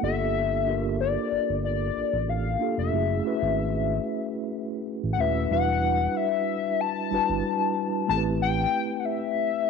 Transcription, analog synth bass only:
0.03 G1
1.32 G1
1.49 G1
1.96 A1
2.13 A1
2.28 A1
2.78 F1
2.93 F#1
3.42 G#1
5.03 A1
5.18 D#1
5.51 E1
7.12 G1
7.30 G1
8.09 A1

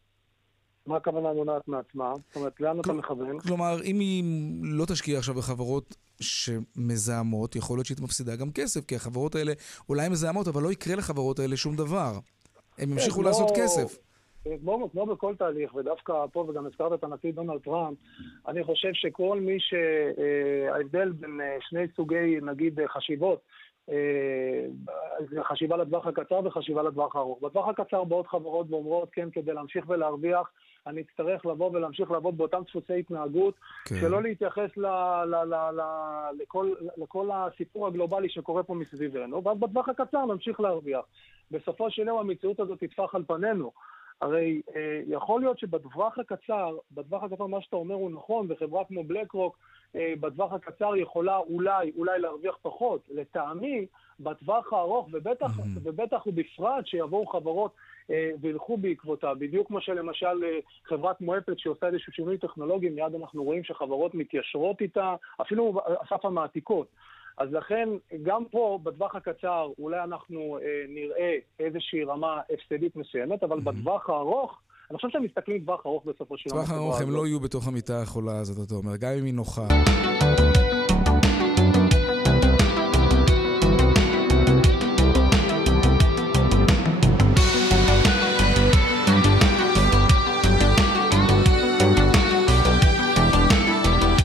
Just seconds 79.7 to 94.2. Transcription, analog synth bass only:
79.70 D2
80.21 D2
80.38 D2
80.89 D1
81.06 D2
81.57 F#2
81.74 F#2
82.25 C2
82.43 C2
82.94 C2
83.11 C2
83.62 G1
83.79 C2
84.30 C2
84.47 C2
84.98 C2
85.15 C2
85.66 C2
85.83 C2
86.34 C2
86.51 G1
87.03 G1
87.20 G1
87.71 G1
87.88 G1
88.39 G1
88.56 G1
89.07 G2
89.24 G1
89.75 G1
89.92 G1
90.43 G1
90.60 G1
91.12 G1
91.29 G1
91.80 G2
91.97 G1
92.48 B1
92.65 B1
93.16 E1
93.33 E1
93.84 E1
94.01 E1

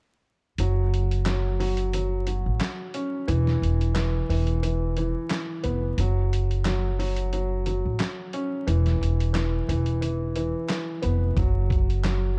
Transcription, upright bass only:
0.58 F#1
2.46 A1
3.28 E1
3.62 E1
4.29 E1
5.64 F1
5.98 F#1
7.85 A1
8.67 E1
9.01 E1
9.69 E1
11.03 F1
11.37 F#1

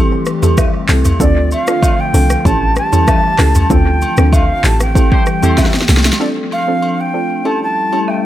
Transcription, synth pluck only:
Already playing: C4 E4 G4 A4
0.43 C4 E4 G4 A4
0.89 C4 E4 G4 A4
1.20 C4 D4 F4 A4
1.68 C4 D4 F4 A4
2.14 C4 D4 F4 A4
2.45 C#4 E4 G4 A4
2.92 C#4 E4 G4 A4
3.39 C#4 E4 G4 A4
3.70 C4 D4 F4 A4
4.18 C4 D4 F4 A4
4.64 C4 E4 G4 A4
4.95 C4 E4 G4 A4
5.42 C4 E4 G4 A4
6.20 C4 D4 F4 A4
6.67 C4 D4 F4 A4
7.14 C4 D4 F4 A4
7.45 C#4 E4 G4 A4
7.92 C#4 E4 G4 A4

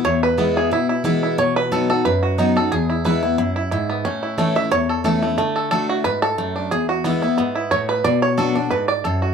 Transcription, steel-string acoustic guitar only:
0.05 E2
0.37 E3 G#3 B3 E4
0.71 B2
1.04 E3 G#3 B3 E4
1.38 B2
1.71 F#3 B3 D#4 F#4
1.89 D#4 F#4
2.05 F#2
2.38 F#3 B3 D#4 F#4
2.56 D#4 F#4
2.72 E2
3.05 E3 G#3 B3 E4
3.22 B3 E4
3.38 F#2
3.72 G#2
4.05 A2
4.38 E3 A3 C#4 E4
4.55 C#4 E4
4.71 E2
5.04 E3 A3 C#4 E4
5.22 C#4 E4
5.38 D3
5.71 D3 A3 D4 F#4
6.05 G#2
6.38 F#2
6.72 E2
7.04 E3 G#3 B3 E4
7.22 B3 E4
7.38 G#2
7.71 A2
8.04 B2
8.37 F#3 B3 D4 F#4
8.55 D4 F#4
8.71 G#2
9.05 F#2

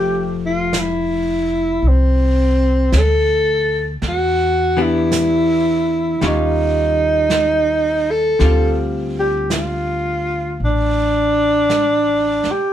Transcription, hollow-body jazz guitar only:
Already playing: F3 A3 G4
4.77 E3 B3 D4 G4
6.22 D#3 G3 C#4 F4
8.39 D3 G3 C4
8.44 F4

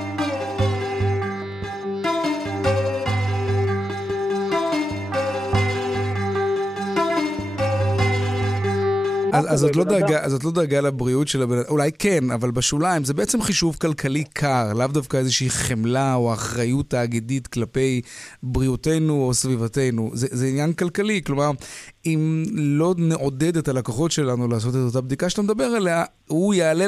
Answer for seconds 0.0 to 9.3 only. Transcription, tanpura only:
Already playing: G2 D3 G3
0.59 D3
1.22 G3
1.83 G3
2.44 G2
3.04 D3
3.67 G3
4.31 G3
4.91 G2
5.54 D3
6.15 G3
6.77 G3
7.39 G2
8.00 D3
8.62 G3
9.24 G3

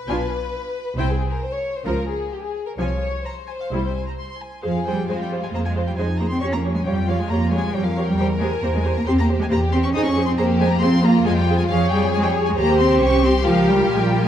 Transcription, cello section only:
0.08 B2
0.97 C3
1.85 C#3
2.78 C3
3.72 C3
4.65 F3
4.87 G3
5.09 G#3
5.20 G3
5.43 G#3
5.53 A#3
5.65 G#3
5.87 G3
5.98 G#3
6.20 A#3
6.31 C4
6.43 C#4
6.54 A#3
6.75 G#3
6.86 G3
7.08 F3
7.19 G#3
7.30 A#3
7.52 G#3
7.74 G3
7.86 F3
8.08 G3
8.19 G3
8.41 G#3
8.63 A#3
8.74 G#3
8.96 A#3
9.08 C4
9.18 A#3
9.40 G#3
9.50 A#3
9.72 C4
9.84 C#4
9.94 D#4
10.05 C#4
10.27 C4
10.38 A#3
10.60 G#3
10.71 A#3
10.82 C4
11.04 A#3
11.26 G#3
11.38 G3
11.59 G#3
11.70 F3
11.92 G3
12.15 G#3
12.26 G3
12.48 G#3
12.59 A#3
12.80 C4
13.02 C#4
13.23 C4
13.45 F3
13.67 G3
13.89 G#3
14.01 G3
14.23 G#3

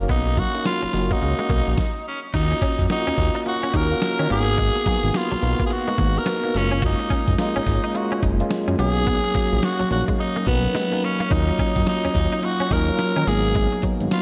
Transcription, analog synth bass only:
0.09 B1
0.83 F#1
0.94 F#1
1.22 C#2
1.50 B1
1.68 A#1
2.34 D#2
2.79 F#2
3.08 D#2
3.18 D#2
3.74 D#2
4.20 D#3
4.30 G#1
5.04 G#1
5.32 B1
5.43 B1
5.98 G#1
6.55 F#1
7.28 F#1
7.57 G#1
7.67 G#1
8.23 F#1
8.68 F#2
8.79 B1
9.52 A#1
9.80 A#1
9.91 A#1
10.47 B1
11.31 D#2
11.76 F#2
12.05 D#2
12.15 D#2
12.71 D#2
13.16 D#3
13.27 G#1
14.01 G#1

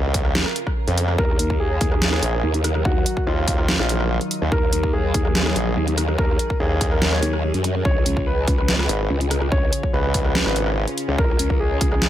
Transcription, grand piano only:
1.18 A#4
1.60 G#4
1.92 G#4
2.13 G#4
2.85 F#4
3.27 F4
3.58 F4
3.79 F4
4.52 A#4
4.93 G#4
5.25 G#4
5.46 G#4
6.18 A#4
6.60 G#4
6.92 A#4
7.13 C#5
7.85 C#5
8.27 B4
8.58 B4
8.79 B4
9.52 C#5
9.93 B4
10.25 B4
10.46 B4
11.18 A#4
11.60 G#4
11.92 G#4

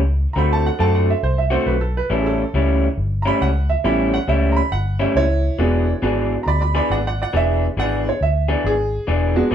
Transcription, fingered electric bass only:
Already playing: C#2
0.36 D2
0.79 F#2
1.23 C2
1.66 B1
2.10 A1
2.54 C#2
2.97 G1
3.41 C#2
3.84 A1
4.28 C#2
4.72 G1
5.15 C#2
5.58 E1
6.02 G#1
6.46 D2
6.90 G#1
7.33 E1
7.77 G#1
8.21 D2
8.64 G#1
9.08 E1
9.51 G#1

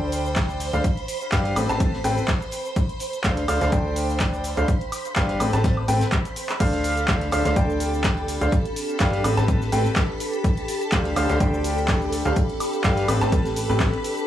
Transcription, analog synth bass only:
Already playing: D2
0.73 D2
1.32 G2
1.56 A1
1.69 A1
2.04 A1
3.24 D2
3.48 D2
3.61 D2
3.72 D2
4.57 D2
5.16 G1
5.40 A1
5.53 A1
5.88 A1
6.60 D2
7.08 D2
7.32 D2
7.45 D2
7.56 D2
8.41 D2
9.00 G2
9.24 A1
9.37 A1
9.72 A1
10.92 D2
11.16 D2
11.29 D2
11.40 D2
12.25 D2
12.84 G2
13.08 A1
13.21 A1
13.69 A1

